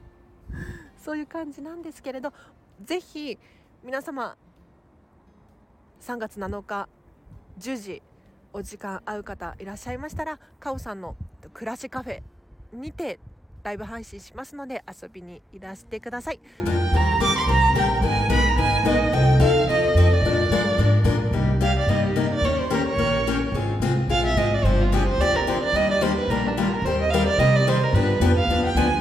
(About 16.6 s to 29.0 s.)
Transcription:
16.63 F2 F3 G#3 D4 F4 A#4
16.70 G5
16.92 D#2 D#3 G3 C4 G4 A#4
16.96 A#5
17.19 D2 D#3 G3 C4 G4 A#4
17.23 D6
17.38 C6
17.46 C2 D#3 G3 C4 G4 A#4 A#5
17.74 A#1 D#3 G3 C4 G4 A#4
17.78 G5
18.01 G#1 D#3 G#3 B3 D#4 A#4
18.05 G#5
18.29 B1 D#3 G#3 B3 D#4 A#4 B5
18.48 A#5
18.56 G#1 D#3 G#3 B3 D#4 A#4 G#5
18.84 A#1 D#3 G#3 B3 D#4 A#4
18.88 D#5
19.12 C2 F3 C4 D#4 A4 G5
19.39 D2 F3 C4 D#4 A4 F5
19.67 D#2 F3 C4 D#4 A4 D#5
19.85 D#5
19.94 F2 F3 C4 D#4 A4
20.13 D5
20.22 A#2 F3 F4
20.26 G#3 D4 A#4
20.50 G2 F3 G#3 D4 F4 A#4
20.78 G#2 F3 G#3 D4 F4 A#4
21.04 A#2 F3 G#3 D4 F4 A#4
21.31 C2 C3 G3 A#3 D#4 G4
21.61 C3 G3 A#3 D#4 G4 F5
21.79 D5
21.87 G2 C3 G3 A#3 D#4 G4 D#5
22.06 G4
22.16 C3 G3 A#3 D#4 G4 A#4
22.34 D5
22.41 D#2 D#3 A#3 C#4 G4 A#4
22.45 C#5
22.59 C5
22.70 D#3 A#3 C#4 G4 A#4
22.89 C#5
22.96 A#1 D#3 A#3 C#4 G4 A#4
23.27 D#3 A#3 C#4 G4 A#4
23.52 G#1 G#3 C4 F4 G#4
23.80 C2 G#3 C4 F4 G#4
24.08 A#1 G#3 C4 F4 G#4 F5
24.26 E5
24.34 G#1 G#3 C4 F4 G#4 D#5
24.54 D5
24.63 G1 C3 F3 C4 D4 G4 C5
24.81 F4
24.92 C3 F3 C4 D4 G4 G#4
25.08 C5
25.18 D2 C3 F3 C4 G4 D5
25.22 D4
25.36 A#4
25.47 C3 F3 C4 D4 G4 C5
25.63 D5
25.73 D#2 D#3 G3 A#3 D4 G4 D#5
25.91 D5
26.01 D#3 G3 A#3 D4 G4 C5
26.18 B4
26.28 A#1 D#3 G3 A#3 D4 G4 A#4
26.47 D4
26.57 D#3 G3 A#3 D4 F4 G4
26.73 A#4
26.82 D#2 D#3 C4 C5
26.86 G3 G4 A#4
27.01 D#5
27.10 D#3 G3 C4 A#4 F5
27.14 G4
27.27 D5
27.38 C3 D#3 G3 C4 G4 A#4 D#5
27.56 D5
27.67 D#3 G3 C4 G4 A#4 C5
27.84 A#4
27.93 G2 D3 F3 B3 D4 G4 B4
28.20 F2 D3 F3 B3 D4 G4
28.37 F5
28.47 D#2 D3 F3 B3 D4 G4
28.65 G5
28.75 D2 D3 F3 B3 D4 G4 G#5

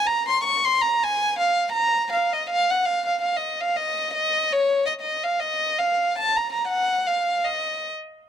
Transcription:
0.07 A#5
0.28 C6
0.44 C#6
0.65 C6
0.81 A#5
1.03 G#5
1.39 F5
1.72 A#5
2.12 F5
2.33 D#5
2.50 F5
2.71 F#5
2.86 F5
3.06 F5
3.22 F5
3.37 D#5
3.61 F5
3.76 D#5
4.14 D#5
4.52 C#5
4.86 D#5
5.01 D#5
5.24 F5
5.40 D#5
5.79 F5
6.19 A5
6.36 A#5
6.52 A#5
6.68 F#5
7.07 F5
7.45 D#5

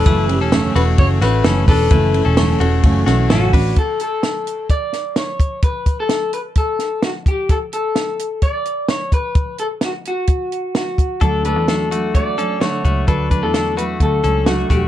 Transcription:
Already playing: A4 D6
0.06 F#1 F#2 C#3 E3 A3 C#4 E4 B4 E6, kick, hi-hat pedal, ride
0.29 E3 A3 C#4 G4, ride
0.40 E1 C#4 A4
0.52 F#2 C#3 E3 A3 C#4, snare, ride
0.75 E1 E3 A3 C#4 F#4 B4, ride
0.98 F#1 C#3 E3 A3 C#4 C#5, kick, ride
1.21 A1 E3 A3 C#4 F#4 B4, snare, ride
1.44 F#1 F#2 C#3 E3 A3 C#4 A4, snare, ride
1.67 E1 E3 A3 C#4 D4 A4 B4, kick, open hi-hat, ride
1.90 F#1 F#2 C#3 E3 A3 C#4 E4 B4, kick, hi-hat pedal, ride
2.14 E3 A3 C#4, ride
2.25 E1 C#4 A4
2.37 F#2 C#3 E3 A3 C#4 C#6, snare, ride
2.60 E1 E3 A3 C#4 F#4, ride
2.83 F#1 C#3 E3 A3 C#4, kick, ride
3.06 B1 E3 A3 C#4 F#4, snare, ride
3.30 A1 F#2 C#3 E3 A3 C#4 F#4 A4, snare, ride
3.53 A1 E3 A3 C#4 D4 B4, kick, open hi-hat, ride
3.76 A4, kick, closed hi-hat
3.99 A4, closed hi-hat
4.23 snare, closed hi-hat
4.47 closed hi-hat
4.69 D5, kick, closed hi-hat
4.93 snare, closed hi-hat
5.16 C#5, snare, closed hi-hat
5.40 kick, closed hi-hat
5.62 B4, kick, closed hi-hat
5.86 kick, closed hi-hat
6.00 A4
6.09 snare, closed hi-hat
6.33 B4, closed hi-hat
6.55 A4, kick, closed hi-hat
6.79 snare, closed hi-hat
7.02 F#4, snare, closed hi-hat
7.26 G4, kick, closed hi-hat
7.49 A4, kick, closed hi-hat
7.73 A4, closed hi-hat
7.96 snare, closed hi-hat
8.19 closed hi-hat
8.42 D5, kick, closed hi-hat
8.65 closed hi-hat
8.88 C#5, snare, closed hi-hat
9.12 B4, kick, closed hi-hat
9.35 kick, closed hi-hat
9.58 A4, closed hi-hat
9.81 F#4, snare, closed hi-hat
10.05 F#4, closed hi-hat
10.27 kick, closed hi-hat
10.52 closed hi-hat
10.75 F#4, snare, closed hi-hat
10.98 kick, closed hi-hat
11.21 D2 D3 F#3 A3 D4 A4, kick, closed hi-hat
11.44 F#3 A3 D4 A4 B4, closed hi-hat
11.56 E2
11.68 D3 F#3 A3 D4 A4, snare, closed hi-hat
11.91 F#3 A3 D4 F#4, closed hi-hat
12.14 D3 F#3 A3 D4 D5, kick, closed hi-hat
12.38 F#3 A3 C#4 D4 A4, closed hi-hat
12.60 D3 F#3 A3 D4 F#4 C#5, snare, closed hi-hat
12.84 C#2 F#3 A3 D4 F#4, kick, closed hi-hat
13.07 D2 D3 F#3 A3 D4 A4 B4, kick, closed hi-hat
13.30 F#3 A3 D4 B4, kick, closed hi-hat
13.43 E2 A4
13.54 D3 F#3 A3 D4 A4, snare, closed hi-hat
13.76 F#3 A3 D4 F#4 B4, closed hi-hat
14.00 D2 D3 F#3 A3 D4 A4, kick, closed hi-hat
14.23 C#2 F#3 A3 C#4 D4 A4, closed hi-hat
14.46 D3 F#3 A3 D4 F#4, snare, closed hi-hat
14.70 E1 F#3 A3 D4 F#4 G4, kick, closed hi-hat

